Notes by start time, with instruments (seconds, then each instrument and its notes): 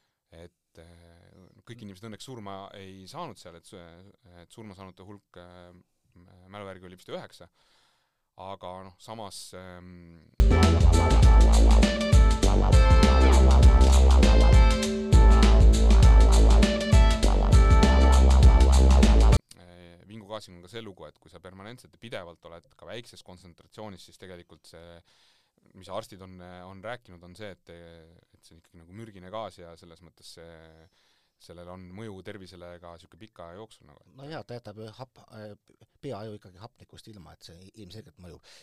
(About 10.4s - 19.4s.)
Already playing: ambient pad A3 G4 C5
10.50 wobble bass E2, horn section C4 E4 G4 A4, snare, shekere
10.63 snare, closed hi-hat, shekere
10.80 wobble bass E2, kick, closed hi-hat, shekere
10.93 horn section C4 E4 G4 A4, shekere
11.10 wobble bass A1, snare, closed hi-hat, shekere
11.23 wobble bass A1, horn section C4 E4 G4 A4, ambient pad D5, kick, closed hi-hat, shekere
11.41 closed hi-hat, shekere
11.53 shekere
11.71 snare, closed hi-hat, shekere
11.82 lead electric guitar D5, snare, closed hi-hat, shekere
12.01 lead electric guitar D5, closed hi-hat
12.13 horn section C4 E4 G4 A4, kick, shekere
12.31 closed hi-hat, shekere
12.43 wobble bass G1, closed hi-hat, shekere
12.73 horn section C4 E4 G4 A4, lead electric guitar C5, kick, shekere
12.90 kick, shekere
13.03 wobble bass C2, snare, closed hi-hat, shekere
13.20 horn section C4 E4 G4 A4, shekere
13.33 shekere
13.50 closed hi-hat, shekere
13.63 wobble bass C2, horn section C4 E4 G4 A4, kick, closed hi-hat, shekere
13.81 closed hi-hat, shekere
13.84 closed hi-hat
13.87 closed hi-hat
13.90 closed hi-hat, shekere
14.11 closed hi-hat, shekere
14.23 wobble bass A1, lead electric guitar C5, snare, closed hi-hat, shekere
14.41 closed hi-hat
14.53 horn section C4 E4 G4 A4, kick, shekere
14.71 closed hi-hat, shekere
14.83 closed hi-hat, shekere
15.13 wobble bass A1, horn section C4 E4 G4 A4, kick, shekere
15.31 snare, shekere
15.42 snare, closed hi-hat, shekere
15.60 kick, shekere
15.73 shekere
15.90 snare, closed hi-hat, shekere
16.03 wobble bass A1, horn section C4 E4 G4 A4, kick, closed hi-hat, shekere
16.20 closed hi-hat, shekere
16.32 shekere
16.50 snare, closed hi-hat, shekere
16.63 lead electric guitar D5, snare, closed hi-hat, shekere
16.81 lead electric guitar D5, closed hi-hat
16.93 horn section C4 E4 G4 A4, lead electric guitar E5, kick, shekere
17.11 closed hi-hat, shekere
17.23 wobble bass G1, closed hi-hat, shekere
17.53 horn section C4 E4 G4 A4, kick, shekere
17.70 kick, shekere
17.83 wobble bass C2, lead electric guitar D5, snare, closed hi-hat, shekere
18.01 horn section C4 E4 G4 A4, shekere
18.13 shekere
18.30 closed hi-hat, shekere
18.43 wobble bass C2, horn section C4 E4 G4 A4, kick, closed hi-hat, shekere
18.60 closed hi-hat, shekere
18.73 shekere
18.91 snare, closed hi-hat, shekere
19.03 wobble bass A1, snare, closed hi-hat, shekere
19.20 closed hi-hat, shekere
19.33 wobble bass E2, horn section C4 E4 G4 A4, lead electric guitar D5, kick, shekere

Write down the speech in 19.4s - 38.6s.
äh, vingugaasiga on ka see lugu, et kui sa permanentselt ja pidevalt oled ka väikses kontsentratsioonis, siis tegelikult see mis arstid on, on rääkinud, on see, et, et see on ikkagi nagu mürgine gaas ja selles mõttes see sellel on mõju tervisele ka niisugune pika aja jooksul nagu. no jaa, ta jätab ju hap-, peaju ikkagi hapnikust ilma, et see ilmselgelt mõjub.